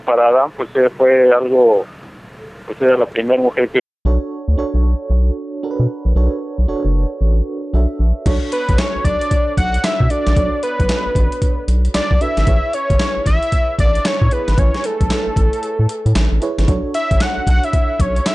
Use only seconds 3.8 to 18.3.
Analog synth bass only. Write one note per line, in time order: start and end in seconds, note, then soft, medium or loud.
4.05 4.18 B1 loud
4.48 4.55 D2 medium
4.58 4.64 B1 medium
4.74 4.94 B1 medium
5.10 5.30 B1 medium
5.79 5.87 B2 medium
6.05 6.13 A#1 medium
6.15 6.28 B1 loud
6.58 6.66 B1 medium
6.68 6.75 F#1 soft
6.85 7.05 F#1 medium
7.21 7.41 A1 medium
7.73 7.86 B1 loud
7.99 8.12 A#1 loud
8.26 8.39 B1 loud
8.69 8.76 A1 medium
8.95 8.99 B1 soft
9.05 9.18 B1 medium
9.57 9.78 B1 medium
10.00 10.08 B2 medium
10.27 10.34 A#1 loud
10.37 10.49 B1 loud
10.80 10.87 B1 medium
11.06 11.10 A1 medium
11.15 11.28 A1 medium
11.68 11.88 B1 medium
11.94 12.01 B1 medium
12.11 12.18 B1 loud
12.37 12.45 G#1 medium
12.47 12.60 A1 loud
12.90 12.98 G#1 medium
13.16 13.20 A1 soft
13.26 13.39 A1 medium
13.79 13.99 A1 medium
14.21 14.29 A2 loud
14.48 14.56 G#1 medium
14.58 14.71 A1 loud
15.01 15.08 B1 medium
15.26 15.30 A1 soft
15.36 15.49 A1 medium
15.79 15.87 A2 loud
16.06 16.13 A2 loud
16.15 16.28 A1 medium
16.32 16.39 A1 medium
16.58 16.66 G#1 medium
16.68 16.81 B1 loud
17.11 17.19 A1 medium
17.37 17.41 B1 soft
17.47 17.60 B1 medium
18.00 18.20 B1 loud